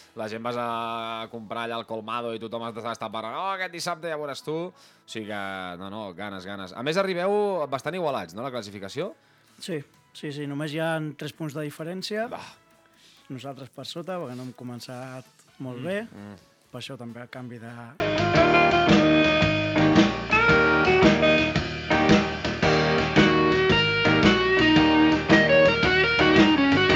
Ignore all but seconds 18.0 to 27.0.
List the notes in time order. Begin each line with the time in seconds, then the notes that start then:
Already playing: G#1 F#4 G#4
18.02 D#4
18.16 G#1 F4, muted clean electric guitar stroke, snare, ride
18.34 D#1 D#3 G3 A#3 C#4 D#4 F4 G4, kick, ride
18.53 F4
18.69 D#1 F4, muted clean electric guitar stroke, snare, ride
18.86 D#1 D#3 G3 A#3 D#4, kick, ride
18.90 snare
19.23 D#1, muted clean electric guitar stroke, snare, ride
19.40 G#1, muted clean electric guitar stroke, kick, ride
19.76 G#1 D#3 G3 A#3 C#4 D#4 G4, snare, ride
19.94 A#1, muted clean electric guitar stroke, kick, snare, ride
20.30 A#1 A#4, muted clean electric guitar stroke, snare, ride
20.48 D#1 D#3 G3 A#3 C#4 D#4 G4, kick, snare, ride
20.84 D#1 F#4, muted clean electric guitar stroke, snare, ride
21.01 D#1 D#3 G3 A#3 D#4, kick, snare, ride
21.22 D#4
21.37 D#1, muted clean electric guitar stroke, snare, ride
21.55 D#1, muted clean electric guitar stroke, kick, ride
21.90 D#1 D#3 G3 A#3 C#4 D#4 G4, snare, ride
22.09 D#1, muted clean electric guitar stroke, kick, snare, ride
22.44 D#1, muted clean electric guitar stroke, snare, ride
22.62 D#1 D#3 G3 A#3 C#4 D#4 G4, kick, crash
22.98 D#1, muted clean electric guitar stroke, snare, ride
23.16 D#1 D#3 G3 A#3 D#4 F#4, kick, snare, ride
23.51 D#1, muted clean electric guitar stroke, snare, ride
23.69 G#1 A#4, muted clean electric guitar stroke, kick, snare, ride
24.05 G#1 D#3 G3 A#3 C#4 D#4 G4, snare, ride
24.22 A#1 F#4, muted clean electric guitar stroke, kick, snare, ride
24.57 A#1, muted clean electric guitar stroke, snare, ride
24.61 D#4
24.76 D#1 D#3 G3 A#3 C#4 D#4 G4, kick, snare, ride
25.11 D#1, muted clean electric guitar stroke, snare, ride
25.29 D#1 D#3 G3 A#3 D#4 D#5, kick, snare, ride
25.49 C#5
25.65 D#1 A#4, muted clean electric guitar stroke, snare, ride
25.83 D#1 F#4, muted clean electric guitar stroke, kick, snare, ride
26.04 A#4
26.17 D#1 D#3 G3 A#3 C#4 D#4 F#4 G4, snare, ride
26.36 D#1 D#4, muted clean electric guitar stroke, kick, snare, ride
26.58 C#4
26.71 G1, muted clean electric guitar stroke, snare, ride
26.77 F#4
26.89 G#1 D#3 G#3 C4 D#4 F#4 G#4, kick, snare, ride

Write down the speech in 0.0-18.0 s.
la gent vas a comprar allà al Colmado i tothom està, parlant, oh, aquest dissabte ja veuràs tu, o sigui que, no, no, ganes, ganes. A més, arribeu bastant igualats, no?, la classificació? Sí, sí, sí, només hi ha 3 punts de diferència. Va. Nosaltres per sota, perquè no hem començat molt bé. Per això també el canvi de- D'entrenador.